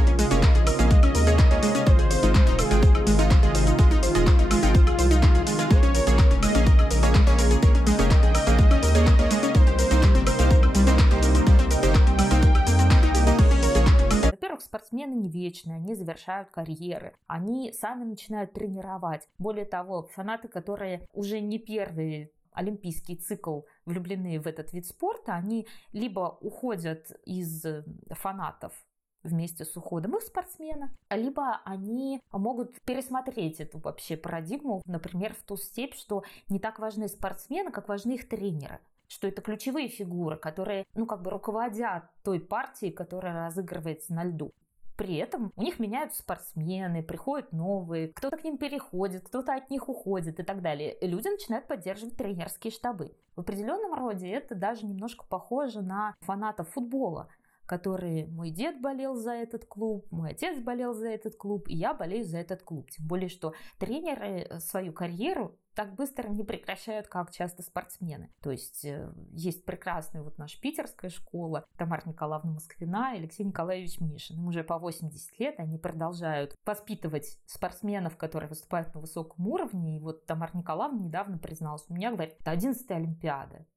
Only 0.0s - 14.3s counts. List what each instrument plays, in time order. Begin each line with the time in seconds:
Already playing: analog synth bass A#1, analog synth pad C3 C#3 G#3 F4
0.07 synth arpeggio sound C#4, closed hi-hat
0.19 synth arpeggio sound G#3, analog synth lead D#5, open hi-hat, cabasa
0.31 analog synth bass F1, supersaw synth A#3 G#4 C#5, synth arpeggio sound C#4, closed hi-hat, cabasa
0.43 synth arpeggio sound A#4, kick, clap, closed hi-hat, cabasa
0.55 analog synth bass A#1, synth arpeggio sound G#4, closed hi-hat
0.67 synth arpeggio sound A#4, open hi-hat, cabasa, high woodblock
0.79 analog synth bass A#1, supersaw synth A#3 G#4 F5, synth arpeggio sound C#4, closed hi-hat, cabasa
0.91 synth arpeggio sound G#3, kick, closed hi-hat, cabasa
1.03 synth arpeggio sound C#4, closed hi-hat, high woodblock
1.15 analog synth bass D#2, synth arpeggio sound A#4, open hi-hat, cabasa
1.27 supersaw synth A#3 G#4 C#5, synth arpeggio sound G#4, closed hi-hat, cabasa
1.39 synth arpeggio sound A#4, kick, clap, closed hi-hat, cabasa
1.51 analog synth bass C#2, supersaw synth A#3 G#4 C#5, synth arpeggio sound C#4, closed hi-hat
1.63 synth arpeggio sound G#3, open hi-hat, cabasa
1.75 synth arpeggio sound C#4, closed hi-hat, cabasa
1.87 analog synth bass G#1, analog synth pad D#3 F4, supersaw synth G#3 F4 D#5, synth arpeggio sound C5, analog synth lead C5, kick, closed hi-hat, cabasa
1.99 synth arpeggio sound G#4, closed hi-hat
2.11 synth arpeggio sound C5, open hi-hat, cabasa
2.23 analog synth bass G#1, supersaw synth G#3 F4 D#5, synth arpeggio sound D#4, closed hi-hat, cabasa
2.35 synth arpeggio sound G#3, kick, clap, closed hi-hat, cabasa
2.47 analog synth bass D#1, synth arpeggio sound D#4, closed hi-hat
2.58 analog synth lead G#4, synth arpeggio sound C5, open hi-hat, cabasa, high woodblock
2.71 analog synth bass G#1, supersaw synth G#3 F4 G5, synth arpeggio sound G#4, closed hi-hat, cabasa
2.83 synth arpeggio sound C5, kick, closed hi-hat, cabasa
2.95 synth arpeggio sound D#4, high woodblock
3.07 analog synth bass G#1, synth arpeggio sound G#3, open hi-hat, cabasa
3.19 supersaw synth G#3 F4 D#5, synth arpeggio sound D#4, closed hi-hat, cabasa
3.31 synth arpeggio sound C5, kick, clap, closed hi-hat, cabasa
3.43 analog synth bass G#1, supersaw synth G#3 F4 D#5, synth arpeggio sound G#4, closed hi-hat
3.55 synth arpeggio sound C5, open hi-hat, cabasa
3.67 synth arpeggio sound D#4, closed hi-hat, cabasa
3.79 analog synth bass G#1, synth arpeggio sound G#3, supersaw synth G#3 F4 D#5, kick, closed hi-hat, cabasa
3.91 synth arpeggio sound D#4, closed hi-hat
4.03 analog synth lead F4, synth arpeggio sound C5, open hi-hat, cabasa
4.15 analog synth bass D#1, supersaw synth G#3 F4 D#5, synth arpeggio sound G#4, closed hi-hat, cabasa
4.27 synth arpeggio sound C5, kick, clap, closed hi-hat, cabasa
4.39 analog synth bass G#1, synth arpeggio sound D#4, closed hi-hat
4.51 synth arpeggio sound G#3, open hi-hat, cabasa, high woodblock
4.63 analog synth bass G#1, supersaw synth G#3 F4 G5, synth arpeggio sound D#4, closed hi-hat, cabasa
4.75 synth arpeggio sound C5, kick, closed hi-hat, cabasa
4.87 synth arpeggio sound G#4, closed hi-hat, high woodblock
4.99 analog synth bass C2, synth arpeggio sound C5, open hi-hat, cabasa
5.11 synth arpeggio sound D#4, closed hi-hat, cabasa
5.23 supersaw synth G#3 F4 F5, synth arpeggio sound D#4, kick, clap, closed hi-hat, cabasa
5.35 analog synth bass C2, synth arpeggio sound G#4, closed hi-hat
5.47 synth arpeggio sound G#3, open hi-hat, cabasa
5.59 supersaw synth G#3 F4 F5, synth arpeggio sound G#4, closed hi-hat, cabasa
5.70 analog synth bass A#1, analog synth pad C#3 G#3 A#3, synth arpeggio sound G#3, supersaw synth A#3 G#4 C#5, analog synth lead C#5, kick, closed hi-hat, cabasa
5.83 synth arpeggio sound C#4, closed hi-hat
5.95 synth arpeggio sound A#4, open hi-hat, cabasa
6.07 analog synth bass A#1, supersaw synth A#3 G#4 C#5, synth arpeggio sound G#4, closed hi-hat, cabasa
6.19 synth arpeggio sound A#4, kick, clap, closed hi-hat, cabasa
6.31 analog synth bass F1, synth arpeggio sound C#4, closed hi-hat
6.43 synth arpeggio sound G#3, analog synth lead D#5, open hi-hat, cabasa, high woodblock
6.55 analog synth bass A#1, supersaw synth A#3 G#4 F5, synth arpeggio sound C#4, closed hi-hat, cabasa
6.67 synth arpeggio sound A#4, kick, closed hi-hat, cabasa
6.79 synth arpeggio sound G#4, high woodblock
6.91 analog synth bass A#1, synth arpeggio sound A#4, open hi-hat, cabasa
7.03 supersaw synth A#3 G#4 C#5, synth arpeggio sound C#4, closed hi-hat, cabasa
7.15 synth arpeggio sound G#3, kick, clap, closed hi-hat, cabasa
7.27 analog synth bass A#1, supersaw synth A#3 G#4 C#5, synth arpeggio sound C#4, closed hi-hat
7.39 synth arpeggio sound A#4, open hi-hat, cabasa
7.51 synth arpeggio sound G#4, closed hi-hat, cabasa
7.63 analog synth bass A#1, supersaw synth A#3 G#4 C#5, synth arpeggio sound A#4, analog synth pad G5, kick, closed hi-hat, cabasa
7.75 synth arpeggio sound C#4, closed hi-hat
7.87 synth arpeggio sound G#3, analog synth lead D#5, open hi-hat, cabasa
7.99 analog synth bass F1, supersaw synth A#3 G#4 C#5, synth arpeggio sound C#4, closed hi-hat, cabasa
8.11 synth arpeggio sound A#4, kick, clap, closed hi-hat, cabasa
8.23 analog synth bass A#1, synth arpeggio sound G#4, closed hi-hat
8.35 synth arpeggio sound A#4, open hi-hat, cabasa, high woodblock
8.47 analog synth bass A#1, supersaw synth A#3 G#4 F5, synth arpeggio sound C#4, closed hi-hat, cabasa
8.59 synth arpeggio sound G#3, kick, closed hi-hat, cabasa
8.71 synth arpeggio sound C#4, closed hi-hat, high woodblock
8.83 analog synth bass D#2, synth arpeggio sound A#4, open hi-hat, cabasa
8.95 supersaw synth A#3 G#4 C#5, synth arpeggio sound G#4, closed hi-hat, cabasa
9.07 synth arpeggio sound A#4, kick, clap, closed hi-hat, cabasa
9.19 analog synth bass C#2, supersaw synth A#3 G#4 C#5, synth arpeggio sound C#4, closed hi-hat
9.31 synth arpeggio sound G#3, open hi-hat, cabasa
9.43 synth arpeggio sound C#4, closed hi-hat, cabasa
9.54 analog synth bass C2, analog synth pad C3 G3 A#3 D#4, supersaw synth A#3 D#4 C5, synth arpeggio sound A#4, analog synth lead C5, kick, closed hi-hat, cabasa
9.67 synth arpeggio sound G4, closed hi-hat
9.79 synth arpeggio sound A#4, open hi-hat, cabasa
9.91 analog synth bass C2, supersaw synth A#3 D#4 C5, synth arpeggio sound C4, closed hi-hat, cabasa
10.03 synth arpeggio sound G3, kick, clap, closed hi-hat, cabasa
10.15 analog synth bass G1, synth arpeggio sound C4, closed hi-hat
10.27 synth arpeggio sound A#4, analog synth lead C5, open hi-hat, cabasa, high woodblock
10.39 analog synth bass C2, supersaw synth A#3 D#4 F5, synth arpeggio sound G4, closed hi-hat, cabasa
10.51 synth arpeggio sound A#4, kick, closed hi-hat, cabasa
10.63 synth arpeggio sound C4, high woodblock
10.75 analog synth bass C2, synth arpeggio sound G3, open hi-hat, cabasa
10.87 supersaw synth A#3 D#4 C5, synth arpeggio sound C4, closed hi-hat, cabasa
10.99 synth arpeggio sound A#4, kick, clap, closed hi-hat, cabasa
11.11 analog synth bass C2, supersaw synth A#3 D#4 C5, synth arpeggio sound G4, closed hi-hat
11.23 synth arpeggio sound A#4, open hi-hat, cabasa
11.35 synth arpeggio sound C4, closed hi-hat, cabasa
11.47 analog synth bass C2, synth arpeggio sound G3, supersaw synth A#3 D#4 C5, kick, closed hi-hat, cabasa
11.59 synth arpeggio sound C4, closed hi-hat
11.71 synth arpeggio sound A#4, analog synth lead G5, open hi-hat, cabasa
11.83 analog synth bass G1, supersaw synth A#3 D#4 C5, synth arpeggio sound G4, closed hi-hat, cabasa
11.95 synth arpeggio sound A#4, kick, clap, closed hi-hat, cabasa
12.07 analog synth bass C2, synth arpeggio sound C4, closed hi-hat
12.19 synth arpeggio sound G3, open hi-hat, cabasa, high woodblock
12.31 analog synth bass C2, supersaw synth A#3 D#4 F5, synth arpeggio sound C4, closed hi-hat, cabasa
12.43 synth arpeggio sound A#4, kick, closed hi-hat, cabasa
12.55 synth arpeggio sound G4, closed hi-hat, high woodblock
12.67 analog synth bass F2, synth arpeggio sound A#3, open hi-hat, cabasa
12.79 synth arpeggio sound C4, closed hi-hat, cabasa
12.91 supersaw synth A#3 D#4 D#5, synth arpeggio sound C4, kick, clap, closed hi-hat, cabasa
13.03 analog synth bass C2, synth arpeggio sound D#4, closed hi-hat
13.15 synth arpeggio sound G4, open hi-hat, cabasa
13.27 supersaw synth A#3 D#4 D#5, synth arpeggio sound G4, closed hi-hat, cabasa
13.39 analog synth bass A#1, analog synth pad C#3 G#3 F4, synth arpeggio sound G#3, supersaw synth A#3 G#4 C#5, analog synth lead C#5, kick, closed hi-hat, crash, cabasa
13.51 synth arpeggio sound C#4, closed hi-hat
13.63 synth arpeggio sound A#4, open hi-hat, cabasa
13.75 analog synth bass A#1, supersaw synth A#3 G#4 C#5, synth arpeggio sound G#4, closed hi-hat, cabasa
13.87 synth arpeggio sound C#4, kick, clap, closed hi-hat, cabasa
13.99 analog synth bass F1, synth arpeggio sound C#4, closed hi-hat
14.11 synth arpeggio sound G#3, analog synth lead D#5, open hi-hat, cabasa, high woodblock
14.23 analog synth bass A#1, supersaw synth A#3 G#4 F5, synth arpeggio sound C#4, closed hi-hat, cabasa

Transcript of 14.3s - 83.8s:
Во-первых, спортсмены не вечные, они завершают карьеры, они сами начинают тренировать. Более того, фанаты, которые уже не первые олимпийский цикл влюблены в этот вид спорта, они либо уходят из фанатов вместе с уходом их спортсмена, либо они могут пересмотреть эту вообще парадигму, например, в ту степь, что не так важны спортсмены, как важны их тренеры что это ключевые фигуры, которые, ну, как бы руководят той партией, которая разыгрывается на льду. При этом у них меняются спортсмены, приходят новые, кто-то к ним переходит, кто-то от них уходит и так далее. И люди начинают поддерживать тренерские штабы. В определенном роде это даже немножко похоже на фанатов футбола которые мой дед болел за этот клуб, мой отец болел за этот клуб, и я болею за этот клуб. Тем более, что тренеры свою карьеру так быстро не прекращают, как часто спортсмены. То есть э, есть прекрасная вот наша питерская школа, Тамара Николаевна Москвина Алексей Николаевич Мишин. Им уже по 80 лет, они продолжают воспитывать спортсменов, которые выступают на высоком уровне. И вот Тамара Николаевна недавно призналась, у меня, говорит, это 11 Олимпиада.